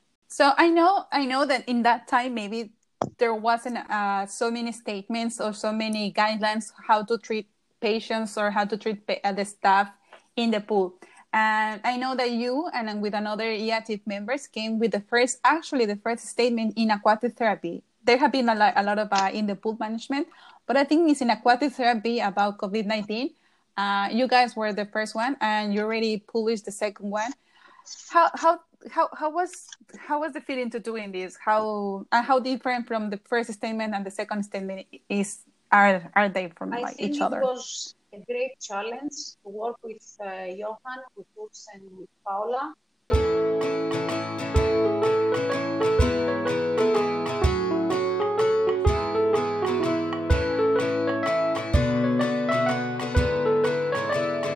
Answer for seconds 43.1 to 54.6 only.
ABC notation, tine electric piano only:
X:1
M:3/4
L:1/8
Q:"Swing" 1/4=126
K:A
V:1 name="Tine electric piano"
A4 z2 | A G A B c A | B c B A G2 | F E F G A F |
G A G F E2 | B A B c e z | d c d e f z | B A B c d2 |]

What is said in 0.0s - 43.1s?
so i know i know that in that time maybe there wasn't uh, so many statements or so many guidelines how to treat patients or how to treat uh, the staff in the pool and i know that you and with another IATF members came with the first actually the first statement in aquatic therapy there have been a lot, a lot of uh, in the pool management but i think it's in aquatic therapy about covid-19 uh, you guys were the first one, and you already published the second one. How how how how was how was the feeling to doing this? How uh, how different from the first statement and the second statement is are are they from I like, think each other? It was a great challenge to work with uh, Johan, with Urs, and with Paula,